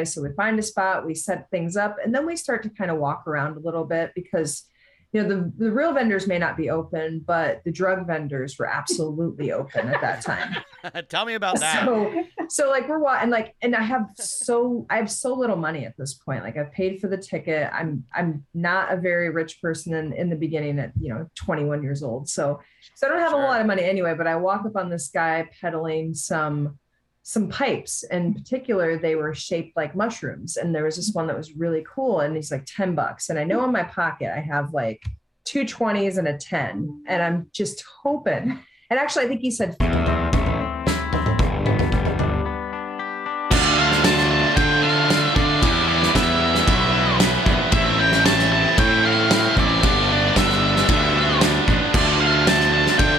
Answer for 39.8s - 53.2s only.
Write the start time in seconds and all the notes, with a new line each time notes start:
Already playing: A2 A3
39.80 E2 E3, kick
39.93 floor tom
40.06 C4, floor tom
40.33 A1 A3, kick, floor tom
40.46 floor tom
40.60 C4
40.87 E4, snare, floor tom
41.13 C4, floor tom
41.26 mid tom
41.39 G1 G2, kick, floor tom
41.66 B3, mid tom
41.79 floor tom
41.92 G1 G3, kick
42.05 floor tom
42.19 D4, floor tom
42.46 B3
42.73 D4
42.99 G4
43.26 D4
43.51 D2 D3 A3 D4 F4 D5, kick, crash
43.77 A3 D4 F4 F5
43.92 snare
44.04 D3 A3 D4 F4 A5, snare, ride bell
44.18 snare
44.31 A5
44.56 D3 A3 D4 F4 G5, kick, ride bell
44.83 A3 D4 F4 F5
45.09 D3 A3 D4 F4, snare, ride bell
45.23 E5
45.36 D3 A3 D4 F4 D5, kick
45.62 E2 E3 G3 B3 E4, kick, ride bell
45.88 G3 B3 E4 D5
46.03 snare
46.14 E2 E3 G3 B3 E4 E5, kick, snare, ride bell
46.55 snare
46.67 B1 E3 G3 B3 E4, kick, ride bell
46.93 G3 B3 E4
47.19 E3 G3 B3 E4, snare, ride bell
47.45 A#1 G3 B3 E4, kick
47.72 A1 A2 E3 A3 C4 E4 E5, kick, ride bell
47.99 A3 C4 E4 G5
48.12 snare
48.25 E3 A3 C4 E4 A5, snare, ride bell
48.39 snare
48.52 A5
48.78 A2 E3 A3 C4 E4 G5, kick, ride bell
49.05 A3 C4 E4 F5
49.30 E3 A3 C4 E4, snare, ride bell
49.56 A1 A3 C4 E4 D5, kick
49.83 G1 G2 D3 G3 B3 D4, kick, ride bell
50.10 G3 B3 D4 D5
50.36 G1 D3 G3 B3 D4 E5, kick, snare, ride bell
50.50 snare
50.76 snare
50.88 D2 G2 D3 G3 B3 D4, kick, ride bell
51.15 G3 B3 D4
51.41 D3 G3 B3 D4, snare, ride bell
51.68 A1 G3 B3 D4, kick
51.94 D2 D3 F3 A3 D4 D5, kick, crash
52.20 F3 A3 D4 F5
52.47 D3 F3 A3 D4 A5, snare, ride bell
52.61 snare
52.72 A5
52.86 snare
52.98 D3 F3 A3 D4 G5, kick, ride bell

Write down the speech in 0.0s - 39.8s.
So we find a spot we set things up and then we start to kind of walk around a little bit because you know the, the real vendors may not be open but the drug vendors were absolutely open at that time Tell me about that. so so like we're walking like and i have so i have so little money at this point like i've paid for the ticket i'm i'm not a very rich person in, in the beginning at you know 21 years old so so i don't have Sure. a lot of money anyway but i walk up on this guy peddling some some pipes. In particular they were shaped like mushrooms. And there was this one that was really cool and he's like 10 bucks. And i know in my pocket i have like two 20s and a 10 and i'm just hoping and actually i think he said